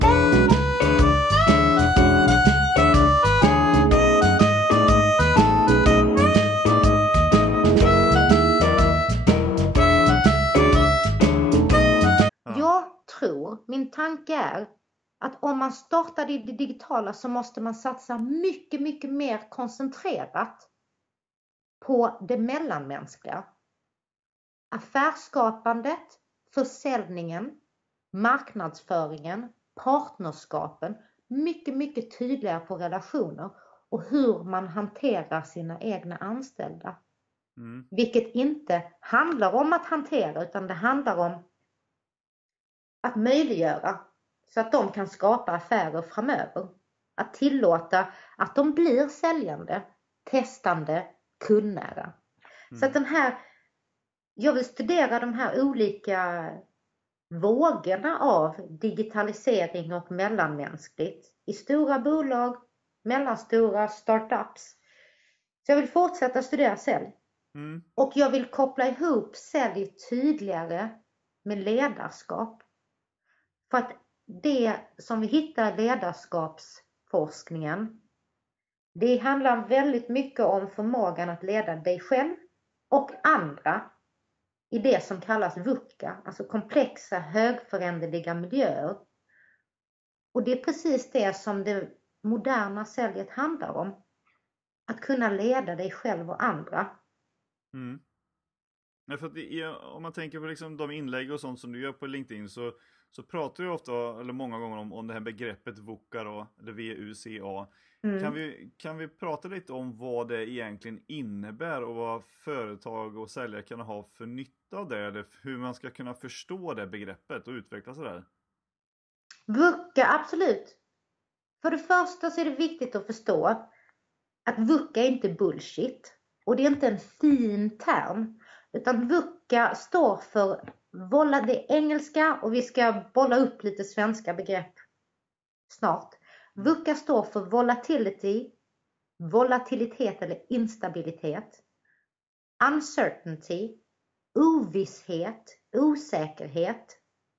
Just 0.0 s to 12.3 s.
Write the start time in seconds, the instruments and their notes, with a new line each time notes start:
0.01 fingered electric bass E1, clean electric guitar E3 D4 G#4 C#5, harmonica B4, kick, closed hi-hat
0.32 fingered electric bass B1, reed electric piano G#3 C#4 D4 F#4, snare, closed hi-hat
0.48 fingered electric bass C#2, harmonica A#4, snare, closed hi-hat
0.53 harmonica B4
0.80 fingered electric bass D2, clean electric guitar E3 D4 G#4 C#5, snare, closed hi-hat
0.99 fingered electric bass C#2, harmonica D5, kick, closed hi-hat
1.30 fingered electric bass G#1, harmonica E5, snare, closed hi-hat
1.47 fingered electric bass D2, clean electric guitar E3 D4 G#4 C#5, snare, closed hi-hat
1.79 fingered electric bass E1, harmonica F#5, snare, closed hi-hat
1.96 fingered electric bass E1, clean electric guitar E3 D4 G#4 C#5, reed electric piano G#3 C#4 D4 F#4, kick, closed hi-hat
2.27 fingered electric bass B1, harmonica F#5, snare, closed hi-hat
2.44 fingered electric bass C#2, snare, closed hi-hat
2.76 fingered electric bass D2, clean electric guitar E3 D4 G#4 C#5, harmonica E5, snare, closed hi-hat
2.94 fingered electric bass C#2, harmonica D5, kick, snare, closed hi-hat
3.24 fingered electric bass G#1, harmonica B4, snare, closed hi-hat
3.42 fingered electric bass D2, clean electric guitar E3 D4 G#4 C#5, harmonica G#4, snare, closed hi-hat
3.73 fingered electric bass C#2, reed electric piano A3 C#4 D#4 G#4, snare, closed hi-hat
3.91 fingered electric bass B1, clean electric guitar B2 A3 D#4 G#4, harmonica D#5, kick, closed hi-hat
4.21 fingered electric bass F#2, harmonica F#5, snare, closed hi-hat
4.39 fingered electric bass G#2, harmonica D#5, snare, closed hi-hat
4.70 fingered electric bass A2, clean electric guitar B2 A3 D#4 G#4, harmonica D5, snare, closed hi-hat
4.88 fingered electric bass G#2, harmonica D#5, kick, closed hi-hat
5.19 fingered electric bass D#2, harmonica B4, snare, closed hi-hat
5.36 fingered electric bass A1, clean electric guitar B2 A3 D#4 G#4, harmonica A4, snare, closed hi-hat
5.68 fingered electric bass B1, reed electric piano A3 C#4 D#4 G#4, harmonica B4, snare, closed hi-hat
5.86 fingered electric bass B1, clean electric guitar B2 A3 D#4 G#4, harmonica D#5, kick, closed hi-hat
6.17 fingered electric bass F#2, harmonica D#5, snare, closed hi-hat
6.34 fingered electric bass G#2, snare, closed hi-hat
6.65 fingered electric bass A2, clean electric guitar B2 A3 D#4 G#4, harmonica D5, snare, closed hi-hat
6.83 fingered electric bass G#2, harmonica D#5, kick, closed hi-hat
7.14 fingered electric bass D#2, kick, snare, closed hi-hat
7.31 fingered electric bass A1, clean electric guitar B2 A3 D#4 G#4, snare, closed hi-hat
7.63 fingered electric bass F1, reed electric piano A#3 E4 G#4 D#5, snare
7.76 snare
7.80 fingered electric bass F#1, clean electric guitar F#3 E4 A#4 D#5, kick, closed hi-hat
7.85 harmonica E5
8.11 fingered electric bass C#2, snare, closed hi-hat
8.15 harmonica F#5
8.28 fingered electric bass D#2, reed electric piano A#3 D#4 E4 G#4, snare, closed hi-hat
8.33 harmonica E5
8.60 fingered electric bass E2, clean electric guitar F#3 E4 A#4 D#5, harmonica D5, snare, closed hi-hat
8.78 fingered electric bass D#2, harmonica E5, kick, snare, closed hi-hat
9.08 fingered electric bass A#1, snare, closed hi-hat
9.26 fingered electric bass E1, clean electric guitar F#3 E4 A#4 D#5, snare, closed hi-hat
9.57 fingered electric bass F#1, snare, closed hi-hat
9.75 fingered electric bass E1, clean electric guitar E3 D4 G#4 C#5, kick, closed hi-hat
9.79 harmonica E5
10.06 fingered electric bass B1, snare, closed hi-hat
10.11 harmonica F#5
10.24 fingered electric bass C#2, harmonica E5, snare, closed hi-hat
10.55 fingered electric bass D2, clean electric guitar E3 D4 G#4 C#5, reed electric piano C#4 D4 F#4 G#4, harmonica D5, snare, closed hi-hat
10.72 fingered electric bass C#2, harmonica E5, kick, closed hi-hat
11.03 fingered electric bass G#1, snare, closed hi-hat
11.20 fingered electric bass D2, clean electric guitar E3 D4 G#4 C#5, snare, closed hi-hat
11.52 fingered electric bass E1, reed electric piano A3 C#4 D#4 A4, snare, closed hi-hat
11.70 fingered electric bass B1, clean electric guitar B2 A3 D#4 G#4, kick, closed hi-hat
11.74 harmonica D#5
12.01 fingered electric bass F#2, snare, closed hi-hat
12.05 harmonica F#5
12.18 fingered electric bass G#2, harmonica D#5, snare, closed hi-hat